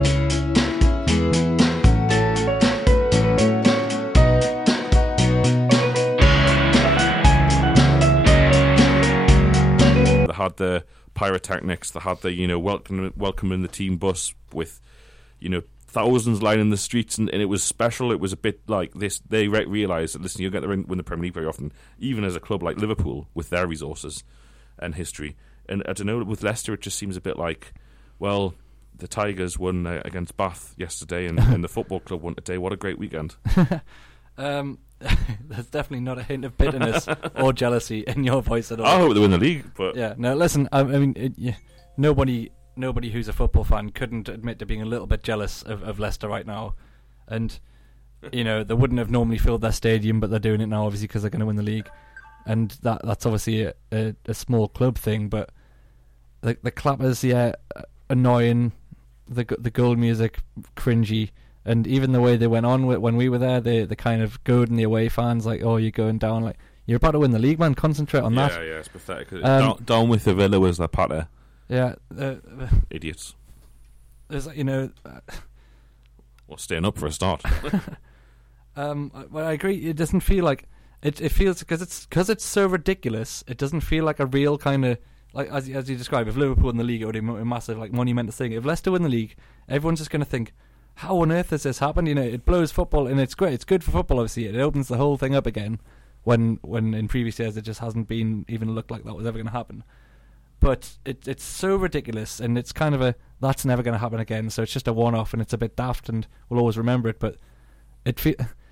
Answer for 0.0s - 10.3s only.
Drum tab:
CC |--------|--------|--------|x-------|
HH |xxxxxxxx|xxxxxxxx|xxxxxxxx|-xxxxxxx|
SD |--o---o-|--o---o-|--o---o-|--o---o-|
BD |---o---o|---o----|o--o----|o---o---|

CC |--------|
HH |xxxxxxxx|
SD |--o---o-|
BD |o---o---|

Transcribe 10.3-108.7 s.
They had the pyrotechnics. They had the you know welcoming welcoming the team bus with you know thousands lining the streets, and, and it was special. It was a bit like this. They re- realised that listen, you get to win win the Premier League very often, even as a club like Liverpool with their resources and history. And I don't know with Leicester, it just seems a bit like well. The Tigers won uh, against Bath yesterday, and, and the football club won today. What a great weekend! um, there's definitely not a hint of bitterness or jealousy in your voice at all. I hope they win the league, but Yeah, no, listen, I, I mean, it, yeah, nobody, nobody who's a football fan couldn't admit to being a little bit jealous of, of Leicester right now, and you know they wouldn't have normally filled their stadium, but they're doing it now, obviously because they're going to win the league, and that that's obviously a, a, a small club thing, but the the clappers, yeah, annoying, the the goal music cringy. And even the way they went on with, when we were there, they the kind of goading the away fans, like, "Oh, you're going down, like you're about to win the league, man. Concentrate on yeah, that." yeah, yeah, it's pathetic. Um, down, down with the Villa was their patter, Yeah, uh, uh, idiots. there's like, you know, uh, Well, staying up for a start. um, well, I agree. It doesn't feel like it. It feels because it's because it's so ridiculous. It doesn't feel like a real kind of like as as you describe. If Liverpool win the league, it would be a massive like monumental thing. If Leicester win the league, everyone's just going to think, "How on earth has this happened?" You know, it blows football, and it's great. It's good for football. Obviously, it opens the whole thing up again. When when in previous years it just hasn't been even looked like that was ever going to happen. But it, it's so ridiculous, and it's kind of a that's never going to happen again. So it's just a one-off, and it's a bit daft, and we'll always remember it. But it fe-